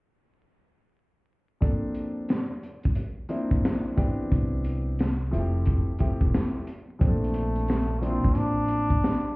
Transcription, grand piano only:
1.60 2.50 F3 medium
1.60 2.50 A#3 medium
1.60 2.51 C4 medium
1.60 2.51 D4 medium
1.60 2.51 A4 medium
3.29 3.94 F3 medium
3.29 3.94 A#3 medium
3.29 3.94 C4 medium
3.29 3.94 D4 medium
3.29 3.95 E4 medium
3.97 5.07 E3 medium
3.97 5.07 B3 medium
3.97 5.07 C4 medium
3.97 5.07 D4 medium
3.97 5.08 G4 medium
5.31 5.90 F3 medium
5.31 5.90 A3 medium
5.31 5.90 C4 medium
5.31 5.90 E4 medium
5.31 5.41 F4 medium
5.39 5.94 G4 medium
5.99 6.64 F3 medium
5.99 6.64 A3 medium
5.99 6.64 C4 medium
5.99 6.64 E4 medium
5.99 6.65 G4 medium
6.99 7.65 A#2 soft
6.99 7.64 F3 medium
6.99 7.65 C4 medium
6.99 7.65 D4 soft
6.99 7.09 G4 soft
7.07 7.69 A4 medium
8.01 8.91 F3 medium
8.01 8.91 A#3 medium
8.01 8.91 C4 medium
8.01 8.91 D4 medium
8.01 8.11 E4 medium
8.09 8.95 F4 medium

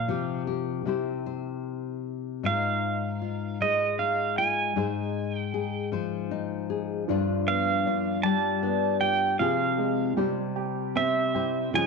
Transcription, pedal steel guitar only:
0.00 0.42 F5 medium
2.46 3.65 F5 medium
3.62 4.00 D#5 medium
3.99 4.38 F5 medium
4.38 5.35 G#5 medium
5.35 5.89 G5 medium
7.48 8.20 F5 medium
8.23 8.96 A5 medium
9.01 9.36 G5 medium
9.39 10.13 F5 medium
10.97 11.77 E5 medium
11.75 11.87 G#5 medium

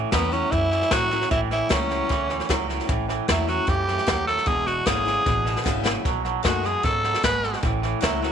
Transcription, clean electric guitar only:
0.00 0.11 A2 medium
0.00 0.11 E3 medium
0.12 0.30 A2 medium
0.12 0.31 F#3 loud
0.32 0.50 A2 medium
0.32 0.50 F#3 medium
0.52 0.70 A2 medium
0.52 0.70 E3 medium
0.72 0.90 A2 medium
0.72 0.90 E3 medium
0.92 1.10 A2 medium
0.92 1.10 F#3 medium
1.11 1.29 A2 medium
1.11 1.29 F#3 medium
1.30 1.49 A2 medium
1.30 1.49 E3 medium
1.51 1.69 A2 medium
1.51 1.69 E3 medium
1.70 1.88 A2 loud
1.70 1.89 F#3 loud
1.90 2.08 A2 medium
1.90 2.09 F#3 medium
2.10 2.28 A2 medium
2.10 2.28 E3 loud
2.30 2.48 A2 medium
2.30 2.48 E3 medium
2.50 2.68 A2 medium
2.50 2.68 F#3 medium
2.69 2.87 A2 medium
2.69 2.88 F#3 medium
2.89 3.07 A2 medium
2.89 3.07 E3 medium
3.08 3.27 A2 medium
3.08 3.27 E3 medium
3.28 3.46 A2 medium
3.28 3.47 F#3 loud
3.48 3.66 A2 medium
3.48 3.66 F#3 medium
3.68 3.86 A2 medium
3.68 3.86 E3 medium
3.88 4.06 A2 medium
3.88 4.06 E3 medium
4.07 4.25 A2 medium
4.07 4.25 F#3 medium
4.27 4.45 A2 medium
4.27 4.45 F#3 medium
4.47 4.65 E2 medium
4.47 4.65 B2 medium
4.66 4.85 E2 medium
4.66 4.85 B2 medium
4.86 5.04 E2 medium
4.86 5.05 C#3 loud
5.06 5.24 E2 medium
5.06 5.24 C#3 medium
5.26 5.44 E2 medium
5.26 5.44 B2 medium
5.45 5.63 E2 medium
5.45 5.64 B2 medium
5.65 5.83 E2 medium
5.65 5.83 C#3 medium
5.85 6.03 E2 medium
5.85 6.03 C#3 medium
6.05 6.23 B2 medium
6.05 6.23 F#3 medium
6.24 6.42 B2 medium
6.24 6.43 F#3 medium
6.44 6.62 B2 medium
6.44 6.62 G#3 medium
6.64 6.82 B2 medium
6.64 6.82 G#3 medium
6.84 7.02 B2 medium
6.84 7.02 F#3 medium
7.04 7.22 B2 medium
7.04 7.22 F#3 medium
7.24 7.42 B2 medium
7.24 7.42 G#3 medium
7.44 7.61 B2 medium
7.44 7.61 G#3 medium
7.63 7.81 A2 medium
7.63 7.81 E3 medium
7.82 8.00 A2 medium
7.82 8.01 E3 medium
8.02 8.20 A2 medium
8.02 8.20 F#3 loud
8.23 8.31 A2 medium
8.23 8.31 F#3 medium

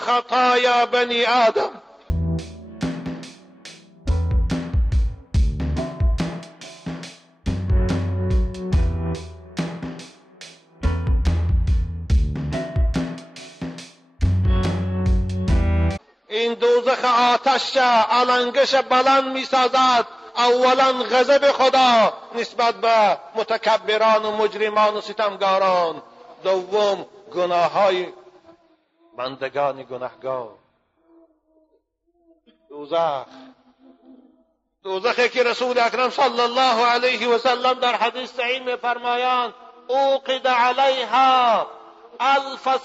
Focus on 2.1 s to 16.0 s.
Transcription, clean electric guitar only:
2.10 2.35 E3 medium
2.10 2.35 E4 medium
2.10 2.36 G4 medium
2.10 2.36 B4 medium
4.07 4.34 C#4 medium
4.07 4.34 A4 medium
4.07 4.35 B4 medium
5.76 6.03 D3 medium
5.76 6.03 D4 medium
5.76 6.03 F#4 medium
5.76 6.04 E5 medium
7.68 8.70 F#3 medium
7.68 8.70 F#4 medium
7.68 8.71 A4 medium
7.72 8.72 C#5 loud
8.72 9.11 E3 medium
8.72 9.12 E4 medium
8.72 9.12 G4 medium
8.72 9.12 B4 loud
10.83 11.10 C#4 medium
10.83 11.10 A4 medium
10.83 11.11 B4 medium
12.52 12.79 D3 medium
12.52 12.79 D4 medium
12.52 12.79 F#4 medium
12.52 12.80 E5 medium
14.43 15.45 F#3 medium
14.43 15.46 F#4 medium
14.43 15.47 A4 medium
14.48 15.48 C#5 medium
15.48 15.87 E3 medium
15.48 15.88 E4 medium
15.48 15.88 G4 medium
15.48 15.89 B4 medium

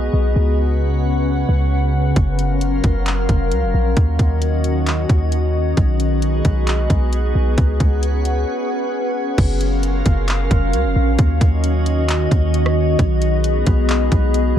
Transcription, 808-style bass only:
0.13 0.35 B1 loud
0.36 1.45 C#2 loud
1.49 2.14 C#2 loud
2.16 2.81 F#1 loud
2.84 3.27 F#1 loud
3.29 3.53 F1 loud
3.52 3.64 C#2 loud
3.63 3.74 F1 loud
3.74 3.96 A#1 loud
3.97 4.18 D#2 loud
4.19 5.06 D#2 loud
5.09 5.74 D#2 loud
5.77 6.42 B1 loud
6.45 6.88 B1 loud
6.90 7.33 B1 loud
7.35 7.57 B1 loud
7.58 7.79 C#2 loud
7.80 8.45 C#2 loud
9.38 10.03 F#1 loud
10.06 10.49 F#1 loud
10.51 10.75 F1 loud
10.73 10.86 C#2 loud
10.85 10.95 F1 loud
10.96 11.18 A#1 loud
11.19 11.40 D#2 loud
11.41 12.28 D#2 loud
12.31 12.96 D#2 loud
12.99 13.64 B1 loud
13.67 14.10 B1 loud
14.12 14.55 B1 loud

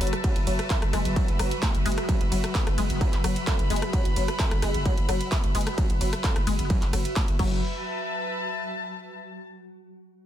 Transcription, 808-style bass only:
0.01 0.13 F#1 loud
0.36 0.46 F#1 medium
0.47 0.59 F#1 loud
0.82 0.93 F#1 medium
0.93 1.05 F#1 loud
1.05 1.16 F#1 medium
1.29 1.39 F#1 medium
1.40 1.51 F#1 loud
1.75 1.85 F#1 medium
1.86 1.97 F#1 loud
2.21 2.31 F#1 medium
2.32 2.43 F#1 loud
2.67 2.77 F#1 medium
2.78 2.89 F#1 loud
2.90 3.01 F#1 medium
3.13 3.24 F#1 medium
3.24 3.36 F#1 loud
3.59 3.70 F#1 medium
3.70 3.82 F#1 loud
4.05 4.16 F#1 medium
4.16 4.28 F#1 loud
4.51 4.62 F#1 medium
4.63 4.74 F#1 loud
4.75 4.85 F#1 medium
4.98 5.08 F#1 medium
5.09 5.20 F#1 loud
5.44 5.54 F#1 medium
5.55 5.66 F#1 loud
5.90 6.00 F#1 medium
6.01 6.13 F#1 loud
6.36 6.46 F#1 medium
6.47 6.58 F#1 loud
6.59 6.70 F#1 medium
6.82 6.92 F#1 medium
6.93 7.05 F#1 loud
7.28 7.39 F#1 medium
7.39 7.61 F#1 loud

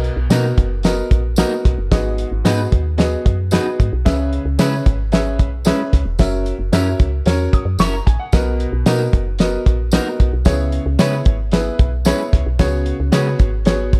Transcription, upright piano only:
0.00 0.54 B2 medium
0.00 0.13 B3 medium
0.00 0.13 F#4 medium
0.00 0.13 A#4 medium
0.00 0.13 D#5 medium
0.31 0.66 B3 medium
0.31 0.66 F#4 medium
0.31 0.66 A#4 medium
0.31 0.66 D#5 medium
0.84 1.19 B3 medium
0.84 1.20 F#4 medium
0.84 1.20 A#4 medium
0.84 1.20 D#5 medium
1.38 1.73 B3 medium
1.38 1.73 F#4 medium
1.38 1.73 A#4 medium
1.38 1.73 D#5 medium
1.91 2.68 G#2 medium
1.91 2.27 B3 medium
1.91 2.27 F#4 medium
1.91 2.27 G#4 medium
1.91 2.27 D#5 medium
2.44 2.80 B3 medium
2.44 2.80 F#4 medium
2.44 2.80 G#4 medium
2.44 2.80 D#5 medium
2.98 3.33 B3 medium
2.98 3.33 F#4 medium
2.98 3.33 G#4 medium
2.98 3.34 D#5 medium
3.51 3.87 B3 medium
3.51 3.87 F#4 medium
3.51 3.87 G#4 medium
3.51 3.87 D#5 medium
4.05 4.81 C#3 medium
4.05 4.40 C#4 medium
4.05 4.40 G#4 medium
4.05 4.41 B4 medium
4.05 4.41 E5 medium
4.59 4.94 C#4 medium
4.59 4.94 G#4 medium
4.59 4.94 B4 medium
4.59 4.94 E5 medium
5.12 5.47 C#4 medium
5.12 5.48 G#4 medium
5.12 5.48 B4 medium
5.12 5.48 E5 medium
5.65 6.01 C#4 medium
5.65 6.01 G#4 medium
5.65 6.01 B4 medium
5.65 6.01 E5 medium
6.19 6.54 C#4 medium
6.19 6.54 F#4 medium
6.19 6.55 A#4 medium
6.19 6.55 E5 medium
6.73 7.08 C#4 medium
6.73 7.08 F#4 medium
6.73 7.08 A#4 medium
6.73 7.08 E5 medium
7.26 7.61 C#4 medium
7.26 7.61 F#4 medium
7.26 7.61 A#4 medium
7.26 7.61 C#5 medium
7.54 7.78 D#6 medium
7.80 7.92 C#6 medium
7.93 8.06 A#5 medium
8.06 8.19 G#5 medium
8.19 8.45 F#5 medium
8.33 9.09 B2 medium
8.33 8.68 B3 medium
8.33 8.68 F#4 medium
8.33 8.68 A#4 medium
8.33 8.68 D#5 medium
8.86 9.22 B3 medium
8.86 9.22 F#4 medium
8.86 9.21 A#4 medium
8.86 9.22 D#5 medium
9.40 9.75 B3 medium
9.40 9.75 F#4 medium
9.40 9.75 A#4 medium
9.40 9.75 D#5 medium
9.92 10.28 B3 medium
9.92 10.28 F#4 medium
9.92 10.28 A#4 medium
9.92 10.28 D#5 medium
10.45 11.22 C#3 medium
10.45 10.81 B3 medium
10.45 10.81 E4 medium
10.45 10.81 G#4 medium
10.45 10.81 C#5 medium
10.99 11.34 B3 medium
10.99 11.34 E4 medium
10.99 11.34 G#4 medium
10.99 11.34 C#5 medium
11.52 11.88 B3 medium
11.52 11.88 E4 medium
11.52 11.88 G#4 medium
11.52 11.88 B4 medium
12.06 12.41 B3 medium
12.06 12.41 E4 medium
12.06 12.41 G#4 medium
12.06 12.41 C#5 medium
12.59 13.36 C#3 medium
12.59 12.95 B3 medium
12.59 12.95 F#4 medium
12.59 12.95 G#4 medium
12.59 12.95 C#5 medium
13.12 13.48 B3 medium
13.12 13.48 F#4 medium
13.12 13.48 G#4 medium
13.12 13.48 C#5 medium
13.66 14.00 B3 medium
13.66 14.00 F#4 medium
13.66 14.00 G#4 medium
13.66 14.00 C#5 medium

